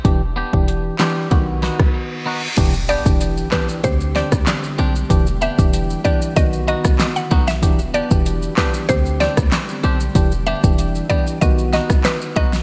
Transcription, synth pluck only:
X:1
M:4/4
L:1/16
Q:1/4=95
K:Em
V:1 name="Synth pluck"
z16 | z2 d z3 B z c z d z4 z | z2 e z3 d z ^d z d z2 f z e | z2 d z3 B z c z d z4 z |
z2 e z3 d z ^d z d z B z d z |]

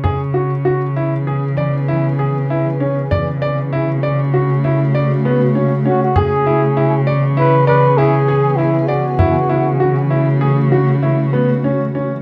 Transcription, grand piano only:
X:1
M:5/4
L:1/8
Q:1/4=98
K:Emix
V:1 name="Grand piano"
G F F E G d E G E C | d d E d F E d B, C C | G E E d E d E G E d | E E F E G F E B, C C |]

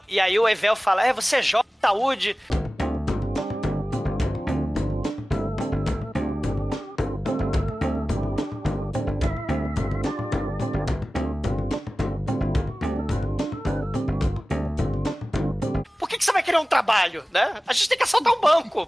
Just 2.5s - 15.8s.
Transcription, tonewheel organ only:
X:1
M:6/8
L:1/16
Q:3/8=72
K:C
V:1 name="Tonewheel organ"
z6 [G,CDG]6 | [F,CDF]6 z2 [A,A]4- | [A,A]2 [DG]6 z2 [A,A]2- | [A,A]4 [DG]6 z2 |
[Ee]6 [DFGd]6 | z8 z3 E | F ^F G A B D =F A B A G ^F | F2 z8 z2 |]
V:2 name="Tonewheel organ" clef=bass
z2 [D,G,CF]2 [D,G,CF]2 z2 [D,G,CD]2 [D,G,CF]2 | z2 [D,G,CF]2 [D,G,CF]2 z2 [D,G,CE]2 [D,G,CD]2 | z2 [D,G,CF]2 [D,G,CD]2 z2 [D,G,CF]2 [D,G,CF]2 | z2 [D,G,CD]2 [D,G,CE]2 z2 [D,G,CF]2 [D,G,CD]2 |
z2 [D,G,CE]2 [D,G,CF]2 z2 [D,G,CF]2 [D,G,CF]2 | z2 [D,G,CF]2 [D,G,CF]2 z2 [D,G,CF]2 [D,G,CF]2 | z2 [D,G,CD]2 [D,G,CF]2 z2 [D,G,CD]2 [D,G,C]2 | z2 [D,G,CD]2 [D,G,CF]2 z2 [D,G,CF]2 [D,G,CG]2 |]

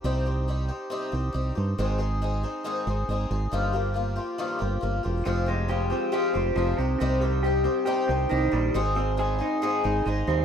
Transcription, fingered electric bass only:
X:1
M:4/4
L:1/8
Q:1/4=138
K:Cphr
V:1 name="Fingered electric bass" clef=bass
C,,4 z C,, C,, G,, | A,,,4 z A,,, A,,, A,,, | G,,,4 z G,,, G,,, =E,,, | F,,,4 z F,,, F,,, C,, |
C,,4 z C,, C,, B,,, | A,,,4 z A,,, A,,, E,, |]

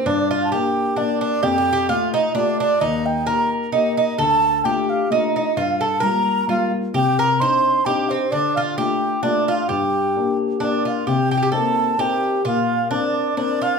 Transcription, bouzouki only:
X:1
M:3/4
L:1/16
Q:"Swing" 1/4=131
K:Gm
V:1 name="Bouzouki"
D2 F2 G4 D2 D2 | (3G2 G2 G2 F2 E2 D2 D2 | E4 B4 E2 E2 | A4 G4 E2 E2 |
F2 A2 B4 F2 z2 | G2 B2 c4 G2 C2 | D2 F2 G4 D2 F2 | G8 D2 F2 |
G2 G/2 G/2 G A4 G4 | F4 D4 D2 F2 |]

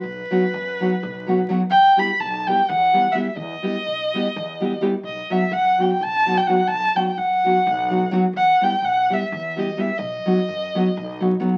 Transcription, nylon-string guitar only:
X:1
M:7/8
L:1/8
Q:1/4=127
K:none
V:1 name="Nylon-string guitar"
z [^F,B,^D^F] z [F,B,DF] z [F,B,DF] [F,B,DF] | z [G,B,EG] z [G,B,EG] z [G,B,EG] [G,B,EG] | z [G,B,EG] z [G,B,EG] z [G,B,EG] [G,B,EG] | z [^F,B,^D^F] z [F,B,DF] z [F,B,DF] [F,B,DF] |
z [^F,B,^D^F] z [F,B,DF] z [F,B,DF] [F,B,DF] | z [G,B,EG] z [G,B,EG] z [G,B,EG] [G,B,EG] | z [^F,B,^D^F] z [F,B,DF] z [F,B,DF] [F,B,DF] |]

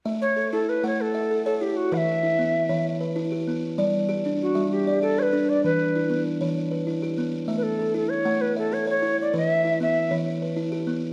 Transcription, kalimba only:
X:1
M:12/8
L:1/8
Q:3/8=130
K:Amix
V:1 name="Kalimba"
e2 A3 f2 e2 c3 | B2 E3 c2 B2 G3 | d2 G3 e2 d2 B3 | z2 E3 c2 B2 G3 |
e2 A3 f2 e2 c3 | B2 E3 c2 B2 G3 |]
V:2 name="Kalimba"
A,2 z E2 A,2 z A2 E2 | E,2 z B,2 E,2 z E2 B,2 | G,2 z D2 G,2 z G2 D2 | E,2 z B,2 E,2 z E2 B,2 |
A,2 z E2 A,2 z A2 E2 | E,2 z B,2 E,2 z E2 B,2 |]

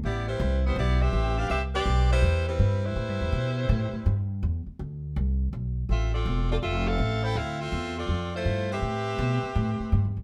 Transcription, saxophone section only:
X:1
M:4/4
L:1/8
Q:"Swing" 1/4=164
K:Am
V:1 name="Saxophone section"
[B,EGd] [G,EBc]2 [G,B,Ec] [B,EGd] [CGBe]2 [DGBf] | [CGBe] [CGBd]2 [G,EBc]2 [G,CEB]2 [G,EBc]- | [G,EBc]6- [G,EBc] z | z8 |
[CFAe] [CFAd]2 [CFAd] [CFAe] [CAef]2 [EAcg] | [CEAf] [CFAe]2 [CFAd]2 [A,EFc]2 [CGBe]- | [CGBe]6- [CGBe] z |]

